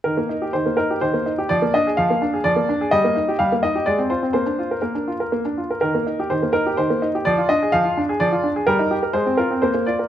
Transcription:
\new Staff \with { instrumentName = "Grand piano" } { \time 3/4 \key ees \major \tempo 4 = 125 << { bes'4 c''8 bes'8 c''4 | d''8 ees''8 f''4 d''4 | ees''4 f''8 ees''8 d''8 c''8 | c''4 bes'4 r4 |
bes'4 c''8 bes'8 c''4 | d''8 ees''8 f''4 d''4 | bes'4 c''8 bes'8 c''8 d''8 | } \\ { ees16 bes16 ees'16 g'16 ees16 bes16 ees'16 g'16 ees16 bes16 ees'16 g'16 | f16 bes16 d'16 aes'16 f16 bes16 d'16 aes'16 f16 bes16 d'16 aes'16 | g16 bes16 ees'16 g'16 g16 bes16 ees'16 g'16 aes16 c'16 f'16 c'16 | bes16 d'16 f'16 bes'16 bes16 d'16 f'16 bes'16 bes16 d'16 f'16 bes'16 |
ees16 bes16 ees'16 g'16 ees16 bes16 ees'16 g'16 ees16 bes16 ees'16 g'16 | f16 f'16 d'16 aes'16 f16 f'16 d'16 aes'16 f16 f'16 d'16 aes'16 | g16 ees'16 g'16 bes'16 aes16 c'16 f'16 c'16 bes16 bes16 f'16 bes'16 | } >> }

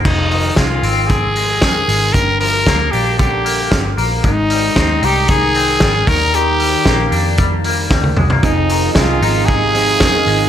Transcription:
<<
  \new Staff \with { instrumentName = "Trumpet" } { \time 4/4 \key f \dorian \tempo 4 = 114 ees'4 f'4 aes'2 | bes'8 bes'4 g'8 g'4. r8 | ees'4. g'8 aes'4. bes'8 | g'2 r2 |
ees'4 f'4 aes'2 | }
  \new Staff \with { instrumentName = "Transistor combo organ" } { \time 4/4 \key f \dorian r1 | r1 | r1 | r1 |
<ees' f' aes'>1 | }
  \new Staff \with { instrumentName = "Clean electric guitar" } { \time 4/4 \key f \dorian r1 | r1 | r1 | r1 |
<f c' ees' aes'>8. <c' ees' aes'>8. <f c' ees' aes'>4 <f c' ees' aes'>8 <f c' ees' aes'>4 | }
  \new Staff \with { instrumentName = "Clean electric guitar" } { \clef bass \time 4/4 \key f \dorian f,8 ees8 aes8 c'8 c8 aes8 ees8 aes8 | g,8 f8 bes8 d'8 d8 bes8 f8 bes8 | aes,8 g8 c'8 ees'8 ees8 c'8 g8 ees8 | ees8 g8 bes8 d'8 g8 bes8 g8 aes16 bes16 |
f,8 ees8 aes8 ees'8 c8 aes8 ees8 aes8 | }
  \new Staff \with { instrumentName = "Picked electric bass" } { \clef bass \time 4/4 \key f \dorian f,,4 c,8 aes,,4. f,,8 aes,,8 | g,,4 d,8 bes,,4. g,,8 bes,,8 | aes,,4 ees,8 c,4. aes,,8 ees,8~ | ees,4 bes,,8 f,4. ees,8 c,8 |
f,,4 c,8 aes,,4. f,,8 aes,,8 | }
  \new DrumStaff \with { instrumentName = "Drums" } \drummode { \time 4/4 <cymc bd>8 hho8 <hh bd sn>8 hho8 <hh bd>8 hho8 <hh bd sn>8 hho8 | <hh bd>8 hho8 <hh bd sn>8 hho8 <hh bd>8 hho8 <hh bd sn>8 hho8 | <hh bd>8 hho8 <hh bd sn>8 hho8 <hh bd>8 hho8 <hh bd sn>8 <hho bd>8 | hh8 hho8 <hh bd sn>8 hho8 <hh bd>8 hho8 <bd sn>16 tommh16 toml16 tomfh16 |
<hh bd>8 hho8 <hh bd sn>8 hho8 <hh bd>8 hho8 <hh bd sn>8 hho8 | }
>>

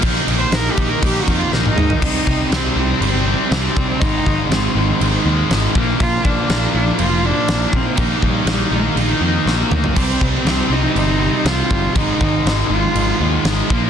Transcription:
<<
  \new Staff \with { instrumentName = "Cello" } { \time 4/4 \key c \minor \tempo 4 = 121 \tuplet 3/2 { r4 c''8 bes'8 g'8 bes'8 g'8 fis'8 f'8 ees'8 ees'4 } | ees'4 c'2 c'4 | ees'4 c'2~ c'8 r8 | f'8 d'4 d'8 f'8 d'4 c'8 |
bes8 g8 g8 bes8 ees'4 bes4 | c'8. c'8. ees'8 ees'4 f'4 | ees'4. f'4. r4 | }
  \new Staff \with { instrumentName = "Distorted electric guitar" } { \clef bass \time 4/4 \key c \minor <ees bes ees'>8 <ees bes ees'>8 <ees bes ees'>8 <ees bes ees'>8 <ees bes ees'>8 <ees bes ees'>8 <ees bes ees'>8 <ees bes ees'>8 | <c g c'>8 <c g c'>8 <c g c'>8 <c g c'>8 <c g c'>8 <c g c'>8 <c g c'>8 <c g c'>8 | <aes, ees aes>8 <aes, ees aes>8 <aes, ees aes>8 <aes, ees aes>8 <aes, ees aes>8 <aes, ees aes>8 <aes, ees aes>8 <bes, f bes>8 | <bes, f bes>8 <bes, f bes>8 <bes, f bes>8 <bes, f bes>8 <bes, f bes>8 <bes, f bes>8 <bes, f bes>8 <bes, f bes>8 |
<ees bes ees'>8 <ees bes ees'>8 <ees bes ees'>8 <ees bes ees'>8 <ees bes ees'>8 <ees bes ees'>8 <ees bes ees'>8 <ees bes ees'>8 | <c g c'>8 <c g c'>8 <c g c'>8 <c g c'>8 <c g c'>8 <c g c'>8 <c g c'>8 <c g c'>8 | <aes, ees aes>8 <aes, ees aes>8 <aes, ees aes>8 <aes, ees aes>8 <aes, ees aes>8 <aes, ees aes>8 <aes, ees aes>8 <bes, f bes>8 | }
  \new Staff \with { instrumentName = "Distorted electric guitar" } { \clef bass \time 4/4 \key c \minor <ees bes ees'>4. <ees bes ees'>2~ <ees bes ees'>8 | <c g c'>4. <c g c'>2~ <c g c'>8 | <aes, ees aes>4. <aes, ees aes>2 <bes, f bes>8~ | <bes, f bes>4 <bes, f bes>2~ <bes, f bes>8 r8 |
<ees bes ees'>4. <ees bes ees'>2~ <ees bes ees'>8 | <c g c'>4. <c g c'>2~ <c g c'>8 | <aes, ees aes>4. <aes, ees aes>2 <bes, f bes>8 | }
  \new Staff \with { instrumentName = "Overdriven electric guitar" } { \clef bass \time 4/4 \key c \minor <ees bes ees'>8 <ees bes ees'>8 <ees bes ees'>8 <ees bes ees'>8 <ees bes ees'>8 <ees bes ees'>8 <ees bes ees'>8 <ees bes ees'>8 | <c g c'>8 <c g c'>8 <c g c'>8 <c g c'>8 <c g c'>8 <c g c'>8 <c g c'>8 <c g c'>8 | <aes, ees aes>8 <aes, ees aes>8 <aes, ees aes>8 <aes, ees aes>8 <aes, ees aes>8 <aes, ees aes>8 <aes, ees aes>8 <bes, f bes>8 | <bes, f bes>8 <bes, f bes>8 <bes, f bes>8 <bes, f bes>8 <bes, f bes>8 <bes, f bes>8 <bes, f bes>8 <bes, f bes>8 |
<ees bes ees'>8 <ees bes ees'>8 <ees bes ees'>8 <ees bes ees'>8 <ees bes ees'>8 <ees bes ees'>8 <ees bes ees'>8 <ees bes ees'>8 | <c g c'>8 <c g c'>8 <c g c'>8 <c g c'>8 <c g c'>8 <c g c'>8 <c g c'>8 <c g c'>8 | <aes, ees aes>8 <aes, ees aes>8 <aes, ees aes>8 <aes, ees aes>8 <aes, ees aes>8 <aes, ees aes>8 <aes, ees aes>8 <bes, f bes>8 | }
  \new Staff \with { instrumentName = "Picked electric bass" } { \clef bass \time 4/4 \key c \minor bes,,8 bes,,8 bes,,8 bes,,8 bes,,8 f,8 bes,,8 aes,8 | c,8 c,8 c,8 c,8 g,,4 c,8 c,8 | aes,,8 aes,,8 aes,,8 aes,,8 aes,,8 ees,8 aes,,8 bes,,8 | bes,,8 bes,,8 bes,,8 bes,,8 f,,4 bes,,8 bes,,8 |
bes,,8 bes,,8 bes,,8 bes,,8 bes,,8 f,8 bes,,8 d,8 | c,8 c,8 c,8 c,8 g,,4 c,8 g,,8 | aes,,8 aes,,8 aes,,8 aes,,8 aes,,8 ees,8 aes,,8 bes,,8 | }
  \new DrumStaff \with { instrumentName = "Drums" } \drummode { \time 4/4 <cymc bd>16 sn16 cymc8 <cymc sn>8 <cymc bd>8 <cymc bd>8 <cymc bd>8 sn16 tommh16 toml16 tomfh16 | <cymc bd>8 bd8 <cymc sn>4 cymc4 <cymc sn>8 bd8 | <cymc bd>8 bd8 <cymc sn>4 cymc4 <cymc sn>8 bd8 | <cymc bd>8 bd8 <cymc sn>4 cymc4 <cymc sn>8 bd8 |
<cymc bd>8 bd8 <cymc sn>4 cymc4 sn8 toml16 tomfh16 | <cymc bd>8 bd8 <cymc sn>4 cymc4 <cymc sn>8 bd8 | <cymc bd>8 bd8 <cymc sn>4 cymc4 <cymc sn>8 bd8 | }
>>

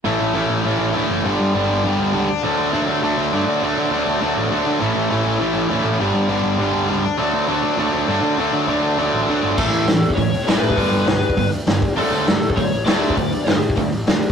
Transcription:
<<
  \new Staff \with { instrumentName = "Lead electric guitar" } { \time 4/4 \key d \major \tempo 4 = 201 r1 | r1 | r1 | r1 |
r1 | r1 | r1 | r1 |
a'2 cis''4 cis''8 b'8~ | b'2~ b'8 r4. | a'2 cis''4 d''8 d''8~ | d''4. r2 r8 | }
  \new Staff \with { instrumentName = "Distorted electric guitar" } { \clef bass \time 4/4 \key d \major <a, e a cis' e'>4 <a, e a cis' e'>4 <a, e a cis' e'>4 <a, e a cis' e'>4 | <g, d g b d'>4 <g, d g b d'>4 <g, d g b d'>4 <g, d g b d'>8 r8 | <d fis a d'>4 <d fis a d'>4 <d fis a d'>4 <d fis a d'>4 | <d fis a d'>4 <d fis a d'>4 <d fis a d'>4 <d fis a d'>4 |
<a, e a cis' e'>4 <a, e a cis' e'>4 <a, e a cis' e'>4 <a, e a cis' e'>4 | <g, d g b d'>4 <g, d g b d'>4 <g, d g b d'>4 <g, d g b d'>8 r8 | <d fis a d'>4 <d fis a d'>4 <d fis a d'>4 <d fis a d'>4 | <d fis a d'>4 <d fis a d'>4 <d fis a d'>4 <d fis a d'>4 |
<a, e a>4 <a, e>8 r8 <a, e>8 r8 <a, e a>4 | <g, d g>4 <g, d>8 r8 <g, d>8 r8 <g, d>8 r8 | <d fis a>4 <d fis>8 r8 <d fis>8 r8 <d fis a>4 | <d fis>8 r8 <d fis>8 r8 <d fis>8 r8 <d fis>8 r8 | }
  \new Staff \with { instrumentName = "Overdriven electric guitar" } { \clef bass \time 4/4 \key d \major <a, e a>4 <a, e a>4 <a, e a>4 <a, e a>4 | <g, d g>4 <g, d g>4 <g, d g>4 <g, d g>8 r8 | <d a d'>4 <d a d'>4 <d a d'>4 <d a d'>4 | <d a d'>4 <d a d'>4 <d a d'>4 <d a d'>4 |
<a, e a>4 <a, e a>4 <a, e a>4 <a, e a>4 | <g, d g>4 <g, d g>4 <g, d g>4 <g, d g>8 r8 | <d a d'>4 <d a d'>4 <d a d'>4 <d a d'>4 | <d a d'>4 <d a d'>4 <d a d'>4 <d a d'>4 |
<a, e a>4 <a, e>8 r8 <a, e>8 r8 <a, e a>4 | <g, d g>4 <g, d>8 r8 <g, d>8 r8 <g, d>8 r8 | <d a d'>4 <d a>8 r8 <d a>8 r8 <d a d'>4 | <d a>8 r8 <d a>8 r8 <d a>8 r8 <d a>8 r8 | }
  \new Staff \with { instrumentName = "Picked electric bass" } { \clef bass \time 4/4 \key d \major a,,8 a,,8 a,,8 a,,8 a,,8 a,,8 d,8 fis,,8 | g,,8 g,8 g,,8 g,,8 g,,8 d,8 cis,8 d,8 | d,8 d,8 d,8 d,8 d,8 d,8 g,8 d8 | d,8 d8 d,8 d,8 d,8 a,,8 d,8 d8 |
a,,8 a,,8 a,,8 a,,8 a,,8 a,,8 d,8 a,8 | g,,8 g,8 g,,8 g,,8 g,,8 d,8 cis,8 d,8 | d,8 d,8 d,8 d,8 d,8 d,8 g,8 d8 | d,8 d8 d,8 d,8 d,8 a,,8 d,8 g,,8 |
a,,8 a,,8 d,8 e,8 a,,8 e,,8 a,,8 a,,8 | g,,8 g,,8 b,,8 d,8 g,,8 d,8 g,,8 d,8 | d,8 d,8 g,8 a,8 d,8 a,,8 d,8 d,8 | d,8 d,8 g,8 a,8 d,8 a,,8 d,8 d,8 | }
  \new DrumStaff \with { instrumentName = "Drums" } \drummode { \time 4/4 r4 r4 r4 r4 | r4 r4 r4 r4 | r4 r4 r4 r4 | r4 r4 r4 r4 |
r4 r4 r4 r4 | r4 r4 r4 r4 | r4 r4 r4 r4 | r4 r4 r4 r4 |
<cymc bd>8 hho8 <hho sn>8 hho16 bd16 <hho bd>8 hho8 <hho sn>8 hho16 bd16 | <hho bd>8 hho8 <hho sn>8 hho16 bd16 <hho bd>8 hho8 <hho sn>8 <hho bd>8 | hho8 hho8 <hho sn>8 hho16 bd16 <hho bd>8 hho8 <hho sn>8 hho16 bd16 | <hho bd>8 hho8 <hho sn>8 hho16 bd16 <hho bd>8 hho8 <hho sn>8 hho8 | }
>>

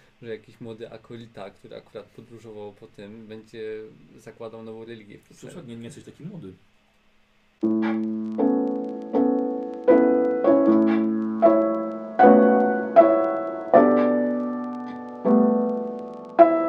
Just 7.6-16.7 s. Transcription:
<<
  \new Staff \with { instrumentName = "Felt piano" } { \time 4/4 \key a \major \tempo 4 = 79 r2. <b e' b'>8. <cis' e' cis''>16~ | <cis' e' cis''>4 <e' cis'' e''>4 <fis' b' cis'' fis''>4 <e' cis'' e''>4 | <d' g' a' d''>4. r2 <e' e''>8 | }
  \new Staff \with { instrumentName = "Felt piano" } { \time 4/4 \key a \major a,4 <b cis' a'>4 <b cis' a'>4 <cis' a'>4 | a,2 <a b cis'>2 | b,2 <g a b>2 | }
>>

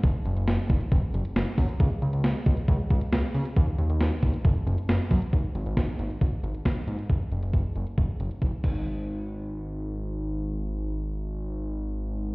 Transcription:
<<
  \new Staff \with { instrumentName = "Analog synth bass" } { \clef bass \time 4/4 \key fis \mixolydian \tempo 4 = 136 fis,,16 r16 fis,,16 fis,,16 fis,,16 r16 fis,,16 r16 fis,,16 r16 fis,,16 r16 fis,,16 r16 fis,16 r16 | cis,16 r16 cis,16 cis,16 cis,16 r16 cis,16 r16 cis,16 r16 cis,16 r16 cis,16 r16 cis16 r16 | dis,16 r16 dis,16 dis,16 dis,16 r16 dis,16 r16 fis,,16 r16 fis,,16 r16 fis,,16 r16 fis,16 r16 | gis,,16 r16 gis,,16 gis,,16 gis,,16 r16 gis,,16 r16 gis,,16 r16 gis,,16 r16 gis,,16 r16 gis,16 r16 |
fis,,16 r16 fis,,16 fis,,16 fis,,16 r16 fis,,16 r16 fis,,16 r16 fis,,16 r16 fis,,16 r16 gis,,8~ | gis,,1~ | gis,,1 | }
  \new DrumStaff \with { instrumentName = "Drums" } \drummode { \time 4/4 <hh bd>8 hh16 hh16 <hh sn>8 <hh bd>16 hh16 <hh bd>8 hh16 hh16 <hh sn>8 <hho bd>16 hh16 | <hh bd>8 hh16 hh16 <hh sn>8 <hh bd>16 hh16 <hh bd>8 <hh bd>16 hh16 <hh sn>8 hho16 hh16 | <hh bd>8 hh16 hh16 <hh sn>8 <hho bd>16 hh16 <hh bd>8 hh16 hh16 <hh sn>8 <hho bd>16 hh16 | <hh bd>8 hh16 hh16 <hh bd sn>8 hh16 hh16 <hh bd>8 hh16 hh16 <hh bd sn>8 hh16 hh16 |
<hh bd>8 hh16 hh16 <hh bd>8 hh16 hh16 <hh bd>8 hh16 hh16 <hh bd>8 <cymc bd>8 | r4 r4 r4 r4 | r4 r4 r4 r4 | }
>>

